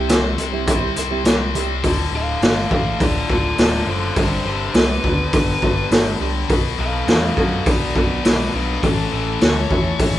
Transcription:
Already playing: C4 E4 G4 C5
0.08 C2 C3 G3 C4, snare, closed hi-hat
0.38 C2 C3 G3 C4, muted steel-string acoustic guitar stroke, closed hi-hat
0.52 C4 E4 G4 C5
0.67 C2 C3 G3 C4 E4 G4 C5, kick, closed hi-hat
0.81 C4 E4 G4 C5
0.96 C2 C3 G3 C4, closed hi-hat
1.11 C4 E4 G4 C5
1.25 C2 C3 G3 C4, muted steel-string acoustic guitar stroke, snare, closed hi-hat
1.39 muted steel-string acoustic guitar stroke
1.54 C2 C3 G3 C4 E4 G4 C5, closed hi-hat
1.84 D1 D2 A2 D3, kick, open hi-hat
2.12 D1 D2 A2 D3 A4
2.17 F5
2.41 G1 D2 A2 D3 A4 F5, snare, open hi-hat
2.71 A1 D2 A2 D3 A3 A4 F5, kick
3.00 D1 D2 A2 D3 F4 D5, kick, open hi-hat
3.29 D1 D2 A2 D3 F4 D5, kick
3.58 D1 D2 A2 D3 A3 F4 D5, snare, open hi-hat
3.87 F#1 D2 A2 D3 F4 A4 C5
4.16 G1 G2 D3 G3 G4 C5, kick, open hi-hat
4.46 G1 G2 D3 G3 G4 C5
4.74 C2 G2 D3 G3 B3 B4, snare, open hi-hat
5.04 D2 G2 D3 G3 D4, kick
5.33 G1 G2 D3 G3 B3, kick, open hi-hat
5.62 G1 G2 D3 G3, kick
5.91 G1 G2 D3 G3 D4, snare, open hi-hat
6.20 C2 G2 D3 G3 G4
6.49 B1 B2 F#3 B3, kick, open hi-hat
6.78 B1 B2 F#3 B3 A4 F5
7.07 E2 B2 F#3 B3 D4 A4 F5, snare, open hi-hat
7.36 F#2 B2 F#3 B3 F#4 A4 F5, kick
7.65 B1 B2 F#3 B3 D4 F#4 D5, kick, open hi-hat
7.94 B1 B2 F#3 B3 F#4 D5, kick
8.24 B1 B2 F#3 B3 F#4 D5, snare, open hi-hat
8.53 B1 B2 F#3 B3 D4 B4
8.82 A1 A2 E3 A3 C#4 A4, kick, open hi-hat
9.11 A1 A2 E3 A3 C#4 A4
9.41 D2 A2 E3 A3 C#4 C#5, snare, open hi-hat
9.70 E2 A2 E3 A3 E4, kick
9.99 A1 A2 E3 A3 C#4, kick, open hi-hat

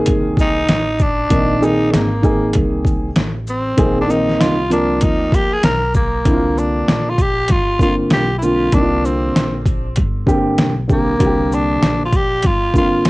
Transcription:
Already playing: D#3 A#3 C4 G#4
0.06 C2, kick, closed hi-hat
0.37 D#4, kick, shaker
0.68 A1, snare, closed hi-hat
0.99 D4, kick, shaker
1.30 A#1 D#3 A#3 C4 D#4, kick, closed hi-hat
1.61 D#3 A#3 C4 D#4 G#4, shaker
1.91 G#1 A3 A#3, snare, closed hi-hat
2.22 D#3 A#3 C4 G#4, kick, shaker
2.53 C2, kick, closed hi-hat
2.85 kick, shaker
3.16 A1, snare, closed hi-hat
3.47 C4, shaker
3.77 A#1 D#3 A#3 C4 G#4, kick, closed hi-hat
4.01 D4
4.07 D#3 A#3 C4 D#4, shaker
4.29 snare
4.40 C2 F4, snare, closed hi-hat
4.70 F3 A#3 C4 D4 A#4, closed hi-hat, shaker
5.01 D2 D#4, kick, closed hi-hat
5.32 G4, kick, closed hi-hat, shaker
5.53 G#4
5.63 B1 A#4, snare, closed hi-hat
5.94 A#3, kick, shaker
6.25 C2 D3 A#3 C4 E4, kick, closed hi-hat
6.33 F4
6.58 D4, shaker
6.88 A#1, snare, closed hi-hat
7.09 F4
7.18 G4, kick, closed hi-hat, shaker
7.48 G1 F4, kick, snare, closed hi-hat
7.79 D3 A#3 C4 F4, kick, shaker
8.10 B1 G4, snare, closed hi-hat
8.38 E4
8.42 D3 A#3 C4 F4, shaker
8.72 C2 D3 A#3 C4 D4 D#4, kick, closed hi-hat
8.81 F4
9.05 C4, shaker
9.35 A#1, snare, closed hi-hat
9.66 kick, closed hi-hat, shaker
9.96 G1, kick, closed hi-hat
10.26 D3 A#3 C4 G4, kick, shaker
10.58 B1, snare, closed hi-hat
10.88 D3 A#3 C4 G4, kick, shaker
10.92 A#3
11.18 C2 D3 A#3 C4 F#4, kick, closed hi-hat
11.26 G4
11.52 D4, shaker
11.82 A#1, snare, closed hi-hat
12.05 F4
12.13 G4, kick, closed hi-hat, shaker
12.43 G1 F4, kick, snare, closed hi-hat
12.74 D3 A#3 C4 F4, kick, shaker
13.05 B1, snare, closed hi-hat

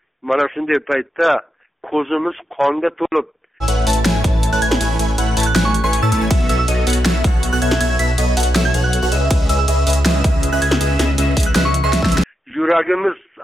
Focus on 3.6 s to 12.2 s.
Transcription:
3.68 A1 A3 E4 B4 C#5 F#5, closed hi-hat
3.87 A1 A3 E4 B4 C#5 A5, closed hi-hat, open hi-hat
3.93 closed hi-hat
4.05 A1 A3 E4 B4 C#5 G#5, snare, closed hi-hat
4.24 A1 A3 E4 B4 C#5 A5, kick, closed hi-hat
4.43 closed hi-hat
4.52 A1 A3 E4 B4 C#5 A5 F#6
4.62 A1 A3 E4 B4 C#5 G#5 G#6, closed hi-hat
4.71 snare
4.81 A1 A3 E4 B4 C#5 G#5, closed hi-hat, ride
4.99 A1 A3 E4 B4 C#5 G#5, closed hi-hat
5.18 A1 A3 E4 B4 C#5 F#5, closed hi-hat
5.37 A1 A3 E4 B4 C#5 A5, closed hi-hat, open hi-hat
5.43 F#6, closed hi-hat
5.55 A1 A3 E4 B4 C#5 G#5 F#6, snare, closed hi-hat
5.65 C#6
5.74 closed hi-hat
5.84 A1 A3 E4 B4 C#5 G#5 C#6
5.93 closed hi-hat
6.02 A2 A3 E4 B4 C#5 A5 E6
6.12 A1 A3 E4 B4 C#5 A5 E6, closed hi-hat
6.21 A1 A3 E4 B4 C#5 G#5
6.31 B1 E5, kick, closed hi-hat, ride
6.49 B1 B3 F#4 A4 C#5 E5 E6, closed hi-hat
6.59 E6
6.68 B1 B3 F#4 A4 C#5 D#5, closed hi-hat
6.87 B1 B3 F#4 A4 C#5 F#5, closed hi-hat, open hi-hat
6.93 closed hi-hat
7.06 B1 B3 F#4 A4 C#5 E5, snare, closed hi-hat
7.24 B1 B3 F#4 A4 C#5 F#5, kick, closed hi-hat
7.43 closed hi-hat
7.53 B1 B3 F#4 A4 C#5 F#5 F#6
7.62 B1 B3 F#4 A4 C#5 E5 G#6, closed hi-hat
7.71 snare
7.81 B1 B3 F#4 A4 C#5 E5 G#6, closed hi-hat, ride
7.90 G#6
7.99 B1 B3 F#4 A4 C#5 E5 B6, closed hi-hat
8.18 B1 B3 F#4 A4 C#5 D#5, closed hi-hat
8.37 B1 B3 F#4 A4 C#5 F#5, closed hi-hat, open hi-hat
8.43 closed hi-hat
8.56 B1 B3 F#4 A4 C#5 E5, snare, closed hi-hat
8.65 G#6
8.74 B1 B3 F#4 A4 C#5 F#5, closed hi-hat
8.84 F#6
8.93 closed hi-hat
9.02 B1 B3 F#4 A4 C#5 F#5
9.12 C#2 C#4 G#4 B4 D#5 E5, closed hi-hat
9.31 C#2 C#4 G#4 B4 D#5 E5, kick, closed hi-hat, ride
9.49 C#2 C#4 G#4 B4 D#5 E5 E6, closed hi-hat
9.59 E6
9.68 C#2 C#4 G#4 B4 D#5 E5, closed hi-hat
9.87 C#2 C#4 G#4 B4 D#5 E5, closed hi-hat, open hi-hat
9.93 closed hi-hat
10.06 C#2 C#4 G#4 B4 D#5 E5, snare, closed hi-hat
10.24 C#2 C#4 G#4 B4 E5, kick, closed hi-hat
10.43 closed hi-hat
10.52 C#2 C#4 G#4 B4 D#5 E5 F#6
10.62 C#2 C#4 G#4 B4 D#5 E5 G#6, closed hi-hat
10.71 snare
10.81 C#2 C#4 G#4 B4 D#5 E5, closed hi-hat, ride
10.99 C#2 C#4 G#4 B4 D#5 E5, snare, closed hi-hat
11.18 C#2 C#4 G#4 B4 D#5 E5, closed hi-hat
11.37 C#2 C#4 G#4 B4 D#5 E5, kick, closed hi-hat, open hi-hat
11.43 F#6, closed hi-hat
11.56 C#2 C#4 G#4 B4 D#5 E5 F#6, snare, closed hi-hat
11.65 C#6
11.74 closed hi-hat
11.84 C#2 C#4 G#4 B4 D#5 E5 C#6
11.93 snare, closed hi-hat
12.02 C#2 C#4 G#4 B4 D#5 E5 E6, kick, snare
12.12 C#2 C#4 G#4 B4 D#5 E5 E6, closed hi-hat
12.18 snare

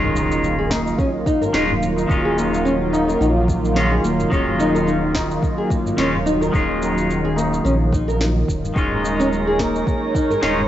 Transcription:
Already playing: D#1 D#3 G#3 C#4 D#4 F4 A#4 D#5, impact
0.03 tabla na, tabla ge
0.07 F#3 A#3
0.15 tabla na, shaker
0.31 F4, shaker
0.44 shaker
0.58 G#4
0.70 A#3, kick, snare, tabla na, shaker
0.86 tabla tin, shaker
0.98 C#4, kick, shaker
1.14 tabla tin
1.26 D#4, kick, tabla tin, shaker
1.41 A#4, tabla ge, shaker
1.53 D#1 D#3 G#3 C#4 D#4 F4, snare, shaker
1.70 tabla ge
1.83 shaker
1.96 tabla na, shaker
2.08 D#1 D#3 G#3 C#4 F4, kick, shaker
2.25 G#4, tabla na
2.36 A#3, tabla na, shaker
2.54 shaker
2.65 C#4, shaker
2.93 D#4, tabla na, shaker
3.08 A#4, tabla tin, shaker
3.20 A#1 D#4, shaker
3.48 kick, shaker
3.64 tabla na, shaker
3.76 D#3 G#3 C#4 F4, snare, shaker
3.91 G#4, tabla tin
4.04 D#1 A#3, shaker
4.19 tabla ge, shaker
4.30 D#1 D#3 G#3 C#4 F4, kick, shaker
4.47 tabla na, tabla ge
4.59 D#4, tabla na, shaker
4.75 A#4, shaker
4.87 D#4, shaker
5.15 kick, snare, tabla na, shaker
5.30 tabla tin, shaker
5.43 kick, shaker
5.58 G#4, tabla tin
5.70 A#3, kick, tabla tin, shaker
5.86 tabla ge, shaker
5.97 D#1 D#3 G#3 C#4 F4, snare, shaker
6.13 tabla ge
6.26 D#4, shaker
6.41 A#4, tabla na, shaker
6.52 D#1 D#3 G#3 C#4 D#4 F4, kick, shaker
6.69 tabla na
6.82 tabla na, shaker
6.98 shaker
7.10 shaker
7.25 G#4
7.36 A#3, tabla na, shaker
7.53 tabla tin, shaker
7.65 A#1 C#4, shaker
7.92 D#4, kick, shaker
8.08 A#4, tabla na, shaker
8.20 D#4, snare, shaker
8.36 tabla tin
8.48 D#1, kick, shaker
8.62 tabla ge, shaker
8.74 D#1 D#3 G#3 C#4 D#4 A#4, kick, shaker
8.78 F4
8.85 D#4
8.91 tabla na, tabla ge
9.01 A#4, tabla na
9.05 shaker
9.19 C#4, shaker
9.33 shaker
9.38 C#5
9.47 G#4
9.59 A#3, kick, snare, tabla na, shaker
9.75 tabla tin, shaker
9.87 kick, shaker
10.02 tabla tin
10.15 D#4, kick, tabla tin, shaker
10.30 A#4, tabla ge, shaker
10.42 D#1 D#3 G#3 C#4 D#4 F4, snare, shaker
10.58 tabla ge

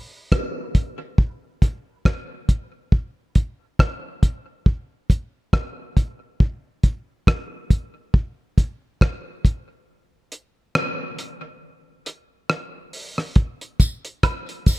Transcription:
0.32 kick, cross-stick, hi-hat pedal
0.75 kick, closed hi-hat
1.18 kick
1.62 kick, closed hi-hat
2.05 kick, cross-stick
2.49 kick, closed hi-hat
2.92 kick
3.35 kick, closed hi-hat
3.79 kick, cross-stick
4.23 kick, closed hi-hat
4.66 kick
5.10 kick, closed hi-hat
5.53 kick, cross-stick
5.97 kick, closed hi-hat
6.40 kick
6.83 kick, closed hi-hat
7.27 kick, cross-stick
7.70 kick, closed hi-hat
8.14 kick
8.58 kick, closed hi-hat
9.01 kick, cross-stick
9.45 kick, closed hi-hat
10.32 closed hi-hat
10.75 cross-stick
11.19 closed hi-hat
12.06 closed hi-hat
12.50 cross-stick
12.93 open hi-hat
13.18 cross-stick
13.36 kick, closed hi-hat
13.61 closed hi-hat
13.80 kick, closed hi-hat, tambourine
14.05 closed hi-hat
14.23 kick, cross-stick, closed hi-hat, high woodblock
14.49 closed hi-hat
14.66 kick, open hi-hat, tambourine

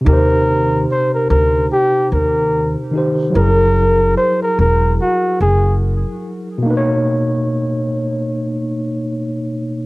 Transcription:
0.01 C3 D#4
0.06 D#2 G4 A#4
0.13 C5
0.91 C5
1.14 A#4
1.30 D2 A#4
1.72 G4
2.12 D#2 A#4
2.91 D#3 D#4
2.95 G4 C5
3.30 F#3 E4
3.35 F#1 G#4 A#4
3.42 A#4
4.17 C5
4.42 A#4
4.59 E1 A#4
5.02 F#4
5.40 F#1 G#4
6.58 B2
6.63 A#3 D#4
6.70 B4
6.77 C#5

